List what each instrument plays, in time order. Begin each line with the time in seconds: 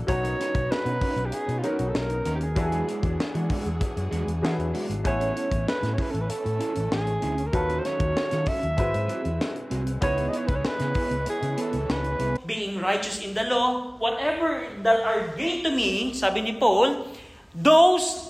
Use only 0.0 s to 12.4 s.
Already playing: grand piano F#3 A#3 D4 E4 A4
0.07 fingered electric bass B1, grand piano F#3 B3 C#4 D#4 A#5, string section B3 C#4 D#4, alto saxophone C#5, muted clean electric guitar stroke, kick, closed hi-hat
0.23 clean electric guitar C#4 D#4 A#4, closed hi-hat
0.39 clean electric guitar C#4 D#4 B4, snare, closed hi-hat
0.55 fingered electric bass B1, muted clean electric guitar stroke, kick, closed hi-hat
0.70 alto saxophone B4, muted fingered electric bass stroke, muted clean electric guitar stroke, snare
0.85 fingered electric bass B2, clean electric guitar C#4 D#4 A#4, closed hi-hat
1.01 clean electric guitar C#4 D#4 A#4, kick, open hi-hat
1.16 fingered electric bass B1, muted clean electric guitar stroke, closed hi-hat
1.25 alto saxophone G4
1.32 alto saxophone G#4, muted clean electric guitar stroke, muted fingered electric bass stroke, closed hi-hat
1.48 fingered electric bass B2, muted clean electric guitar stroke, closed hi-hat
1.59 alto saxophone F4
1.63 grand piano F#3 B3 C#4 D#4 A#4, clean electric guitar C#4 D#4 A#4, alto saxophone F#4, closed hi-hat
1.79 fingered electric bass B1, muted clean electric guitar stroke, closed hi-hat
1.89 alto saxophone A4
1.94 fingered electric bass B1, alto saxophone A#4, muted clean electric guitar stroke, snare
2.10 muted clean electric guitar stroke, closed hi-hat
2.25 fingered electric bass D#2, clean electric guitar C#4 D#4 A#4, closed hi-hat
2.35 alto saxophone G4
2.41 alto saxophone G#4, muted clean electric guitar stroke, closed hi-hat
2.55 fingered electric bass E2, string section E3 D4 F#4 G#4, grand piano F#3 B3 D4 E4 F#4, muted clean electric guitar stroke, kick, closed hi-hat
2.64 grand piano G#4
2.72 clean electric guitar G#3 D4 G#4, closed hi-hat
2.87 clean electric guitar G#3 D4 F#4, closed hi-hat
3.03 fingered electric bass E2, muted clean electric guitar stroke, kick, closed hi-hat
3.18 muted clean electric guitar stroke, muted fingered electric bass stroke, snare
3.34 fingered electric bass E3, clean electric guitar G#3 D4 F#4, closed hi-hat
3.50 clean electric guitar G#3 D4 F#4, kick, open hi-hat
3.64 fingered electric bass E2, muted clean electric guitar stroke, closed hi-hat
3.80 muted clean electric guitar stroke, kick, closed hi-hat
3.96 fingered electric bass F#2, muted clean electric guitar stroke, closed hi-hat
4.11 fingered electric bass E2, clean electric guitar G#3 D4 F#4, closed hi-hat
4.26 fingered electric bass E2, muted clean electric guitar stroke, closed hi-hat
4.42 fingered electric bass E3, grand piano F#3 B3 D4 E4 G#4, snare
4.58 fingered electric bass E2, muted clean electric guitar stroke, closed hi-hat
4.74 clean electric guitar G#3 D4 F#4, open hi-hat
4.89 fingered electric bass G#1, muted clean electric guitar stroke, closed hi-hat
5.04 fingered electric bass A1, string section E3 A3 C#4, grand piano A3 B3 C#4 E4 G#5, alto saxophone C#5, muted clean electric guitar stroke, kick, closed hi-hat
5.20 clean electric guitar C#4 E4 G#4, closed hi-hat
5.35 clean electric guitar C#4 E4 A4, closed hi-hat
5.51 fingered electric bass A1, muted clean electric guitar stroke, kick, closed hi-hat
5.67 alto saxophone B4, muted clean electric guitar stroke, muted fingered electric bass stroke, snare
5.82 fingered electric bass A2, clean electric guitar C#4 E4 G#4, snare, closed hi-hat
5.94 clean electric guitar C#4, alto saxophone C#5
5.98 clean electric guitar E4 G#4, alto saxophone B4, kick, open hi-hat
6.10 fingered electric bass A1, alto saxophone A4, muted clean electric guitar stroke
6.14 closed hi-hat
6.21 alto saxophone B4
6.28 alto saxophone A4, muted clean electric guitar stroke, muted fingered electric bass stroke, closed hi-hat
6.44 fingered electric bass A2, muted clean electric guitar stroke, closed hi-hat
6.59 clean electric guitar C#4 E4 G#4, closed hi-hat
6.75 fingered electric bass A1, muted clean electric guitar stroke, closed hi-hat
6.91 fingered electric bass A1, alto saxophone G#4, muted clean electric guitar stroke, snare
7.07 muted clean electric guitar stroke, closed hi-hat
7.22 fingered electric bass D2, clean electric guitar C#4 E4 G#4, closed hi-hat
7.37 muted clean electric guitar stroke, closed hi-hat
7.46 alto saxophone A#4
7.53 fingered electric bass D#2, grand piano D#3 F#3 C#4 F4 A4, string section D#3 F#3 C#4, alto saxophone B4, muted clean electric guitar stroke, kick, closed hi-hat
7.69 clean electric guitar C#4 F#4 B4, closed hi-hat
7.79 alto saxophone C5
7.85 clean electric guitar C#4 F#4 A4, alto saxophone C#5, snare, closed hi-hat
8.00 fingered electric bass D#2, muted clean electric guitar stroke, kick, closed hi-hat
8.15 muted clean electric guitar stroke, muted fingered electric bass stroke, snare
8.30 fingered electric bass D#3, clean electric guitar C#4 F#4 A4, snare, closed hi-hat
8.46 clean electric guitar C#4 F#4 A4, alto saxophone E5, kick, open hi-hat
8.62 fingered electric bass D#2, muted clean electric guitar stroke, closed hi-hat
8.77 fingered electric bass G#1, grand piano G#3 C4 E4 F#4 B4, string section G#3 C4, muted clean electric guitar stroke, kick, closed hi-hat
8.92 fingered electric bass G#2, muted clean electric guitar stroke, closed hi-hat
9.08 clean electric guitar C4 F#4 G#4, closed hi-hat
9.23 fingered electric bass E2, muted clean electric guitar stroke, closed hi-hat
9.41 snare
9.55 muted clean electric guitar stroke, closed hi-hat
9.70 fingered electric bass C2, clean electric guitar C4 F#4 G#4, closed hi-hat
9.85 muted clean electric guitar stroke, closed hi-hat
10.01 fingered electric bass C#2, string section E3 B3 C#4, grand piano B3 C#4 D#4 E4 B4, alto saxophone C#5, muted clean electric guitar stroke, kick, closed hi-hat
10.17 clean electric guitar B3 E4 G#4, closed hi-hat
10.28 alto saxophone D#5
10.33 clean electric guitar B3 E4 B4, closed hi-hat
10.37 alto saxophone C#5
10.47 fingered electric bass C#2, alto saxophone B4, muted clean electric guitar stroke, kick, closed hi-hat
10.55 alto saxophone C#5
10.64 alto saxophone B4, muted clean electric guitar stroke, muted fingered electric bass stroke, snare
10.79 fingered electric bass C#3, clean electric guitar B3 E4 G#4, snare, closed hi-hat
10.94 clean electric guitar B3 E4 G#4, kick, open hi-hat
11.10 fingered electric bass C#2, muted clean electric guitar stroke, closed hi-hat
11.26 alto saxophone G#4, muted clean electric guitar stroke, muted fingered electric bass stroke, closed hi-hat
11.42 fingered electric bass C#3, muted clean electric guitar stroke, closed hi-hat
11.57 clean electric guitar B3 E4 G#4, alto saxophone A4, closed hi-hat
11.73 fingered electric bass C#2, muted clean electric guitar stroke, closed hi-hat
11.88 fingered electric bass C#2, alto saxophone B4, muted clean electric guitar stroke, snare
12.04 muted clean electric guitar stroke, closed hi-hat
12.19 fingered electric bass C2, clean electric guitar B3 E4 G#4, closed hi-hat